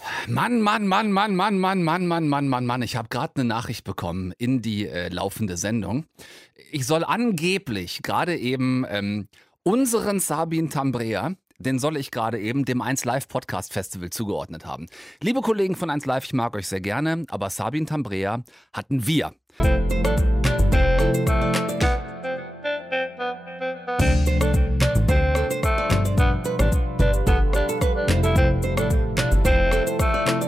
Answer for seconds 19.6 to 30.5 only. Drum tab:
CC |----------------|----------------|x---------------|----------------|
SH |x-xxx-xxx-xxx-xx|----------------|x-xxx-xxx-xxx-xx|x-xxx-xxx-xxx-xx|
CP |------x-------x-|----------------|------x-------x-|--------------x-|
SD |---r--r---r-r-r-|o---------------|---r--r---r-r-r-|---r------r-r---|
T2 |------o---------|----------------|------o---------|------o---------|
BD |o---o---o---o---|o---------------|o---o---o---o---|o---o---o---o---|

CC |----------------|
SH |x-xxx-xxx-xxx-xx|
CP |------x-------x-|
SD |---r--r---r-r-r-|
T2 |------o---------|
BD |o---o---o---o---|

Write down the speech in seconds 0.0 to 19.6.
Mann, Mann, Mann, Mann, Mann, Mann, Mann, Mann, Mann, Mann, Mann. Ich habe gerade eine Nachricht bekommen in die äh, laufende Sendung. Ich soll angeblich gerade eben ähm, unseren Sabin Tambrea, den soll ich gerade eben dem 1 Live Podcast Festival zugeordnet haben. Liebe Kollegen von 1 Live, ich mag euch sehr gerne, aber Sabin Tambrea hatten wir